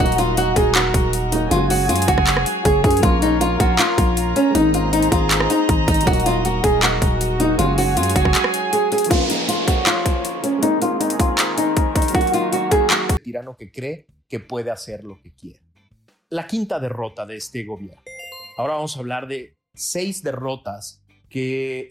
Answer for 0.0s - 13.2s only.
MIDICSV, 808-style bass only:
0, 0, Header, 1, 2, 480
1, 0, Start_track
1, 0, Key_signature, -5, "minor"
1, 0, Tempo, 379747
1, 1912, Time_signature, 4, 2, 24, 8
1, 16647, End_track
2, 0, Start_track
2, 0, Title_t, "808-style bass"
2, 0, Program_c, 0, 38
2, 0, Note_on_c, 0, 27, 119
2, 683, Note_off_c, 0, 27, 0
2, 711, Note_on_c, 0, 27, 103
2, 1172, Note_off_c, 0, 27, 0
2, 1191, Note_on_c, 0, 27, 103
2, 1883, Note_off_c, 0, 27, 0
2, 1912, Note_on_c, 0, 30, 111
2, 2392, Note_on_c, 0, 42, 100
2, 2411, Note_off_c, 0, 30, 0
2, 2620, Note_off_c, 0, 42, 0
2, 2631, Note_on_c, 0, 30, 104
2, 2746, Note_off_c, 0, 30, 0
2, 2752, Note_on_c, 0, 30, 108
2, 2992, Note_on_c, 0, 29, 105
2, 3011, Note_off_c, 0, 30, 0
2, 3106, Note_off_c, 0, 29, 0
2, 3353, Note_on_c, 0, 30, 108
2, 3583, Note_off_c, 0, 30, 0
2, 3591, Note_on_c, 0, 42, 107
2, 3822, Note_off_c, 0, 42, 0
2, 3832, Note_on_c, 0, 34, 117
2, 4523, Note_off_c, 0, 34, 0
2, 4550, Note_on_c, 0, 34, 101
2, 4781, Note_off_c, 0, 34, 0
2, 5031, Note_on_c, 0, 34, 108
2, 5492, Note_off_c, 0, 34, 0
2, 5751, Note_on_c, 0, 32, 112
2, 6443, Note_off_c, 0, 32, 0
2, 6470, Note_on_c, 0, 32, 103
2, 6932, Note_off_c, 0, 32, 0
2, 7193, Note_on_c, 0, 32, 107
2, 7423, Note_off_c, 0, 32, 0
2, 7431, Note_on_c, 0, 32, 109
2, 7662, Note_off_c, 0, 32, 0
2, 7672, Note_on_c, 0, 27, 115
2, 8363, Note_off_c, 0, 27, 0
2, 8390, Note_on_c, 0, 27, 106
2, 8852, Note_off_c, 0, 27, 0
2, 8871, Note_on_c, 0, 27, 107
2, 9563, Note_off_c, 0, 27, 0
2, 9591, Note_on_c, 0, 30, 113
2, 10072, Note_on_c, 0, 42, 104
2, 10091, Note_off_c, 0, 30, 0
2, 10300, Note_off_c, 0, 42, 0
2, 10310, Note_on_c, 0, 30, 103
2, 10426, Note_off_c, 0, 30, 0
2, 10432, Note_on_c, 0, 30, 107
2, 10552, Note_off_c, 0, 30, 0
2, 16647, End_track
0, 0, End_of_file